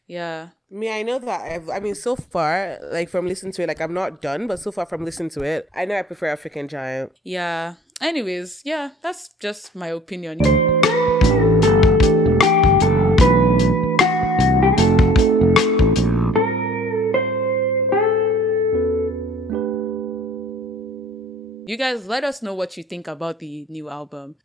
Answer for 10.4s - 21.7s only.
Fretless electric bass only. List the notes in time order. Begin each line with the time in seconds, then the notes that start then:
Already playing: D2
10.69 muted fretless electric bass stroke
11.08 muted fretless electric bass stroke
11.23 A1
11.63 G1
12.26 E1
12.65 G1
12.81 F#1
13.20 B1
13.83 muted fretless electric bass stroke
14.23 muted fretless electric bass stroke
14.39 C2
14.78 F1
15.41 F1
15.80 A1
15.97 A#1